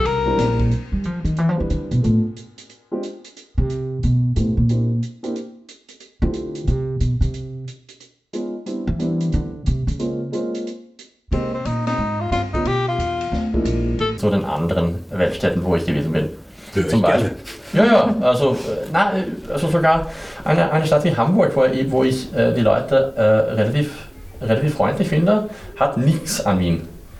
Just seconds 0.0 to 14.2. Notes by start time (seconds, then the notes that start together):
0.05 C2 A#4, ride
0.25 G3 C4 D4 E4 A#4
0.37 A#1, snare, hi-hat pedal, ride
0.59 kick, ride
0.71 closed hi-hat
0.92 G3
1.04 F3, closed hi-hat
1.25 D#3, closed hi-hat
1.37 E3, closed hi-hat
1.49 F3
1.57 E3 G3 C4 D4 E4 B4
1.70 D3, closed hi-hat
1.91 B2, closed hi-hat
2.02 A2 A3 B3 D4 F4 A4, closed hi-hat
2.37 closed hi-hat
2.58 closed hi-hat
2.70 closed hi-hat
2.91 G#3 C4 D4 F4 G4
3.03 closed hi-hat
3.25 closed hi-hat
3.37 closed hi-hat
3.58 C3
3.70 closed hi-hat
4.03 B2, closed hi-hat
4.36 A2 A3 B3 C4 E4 G4, closed hi-hat
4.57 A#2
4.69 A#3 C4 D4 E4 G4, closed hi-hat
5.03 closed hi-hat
5.23 A#3 C4 D4 E4 G4, closed hi-hat
5.36 closed hi-hat
5.69 closed hi-hat
5.89 closed hi-hat
6.00 closed hi-hat
6.22 D3 A3 C4 E4 F4 G4
6.34 closed hi-hat
6.55 closed hi-hat
6.67 C3, closed hi-hat
7.00 B2, closed hi-hat
7.21 C3, closed hi-hat
7.34 closed hi-hat
7.68 closed hi-hat
7.89 closed hi-hat
8.00 closed hi-hat
8.33 G#3 B3 C#4 D#4 F4, closed hi-hat
8.66 G3 B3 C4 D4 E4, closed hi-hat
8.87 E3
8.99 G3 B3 C4 D4 E4, closed hi-hat
9.21 closed hi-hat
9.32 D3, closed hi-hat
9.66 C3, closed hi-hat
9.87 C#3, closed hi-hat
9.99 G#3 A#3 C4 C#4 F4, closed hi-hat
10.32 G#3 A#3 C4 C#4 F4, closed hi-hat
10.55 closed hi-hat
10.67 closed hi-hat
10.99 closed hi-hat
11.31 C3 G#3 A#3 C4 D#4 G4, ride
11.54 C4
11.65 A#2 D#4, hi-hat pedal, ride
11.87 D#4, snare, ride
11.98 G#2
12.21 F4
12.31 G2 F4, snare, hi-hat pedal, ride
12.53 D3 A3 B3 C#4 D#4 F4, kick, ride
12.65 B2 G4, ride
12.88 F4
12.98 E2, hi-hat pedal, ride
13.21 ride
13.32 D2, snare
13.54 F3 G#3 A#3 D4 E4, kick
13.64 A#1, hi-hat pedal, ride
13.99 A1 A4, ride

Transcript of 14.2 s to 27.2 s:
zu den anderen Weltstädten, wo ich gewesen bin. Ja, Zum Beispiel. Ja, ja, also, na, also sogar eine, eine Stadt wie Hamburg, wo ich, wo ich äh, die Leute äh, relativ, relativ freundlich finde, hat nichts an Wien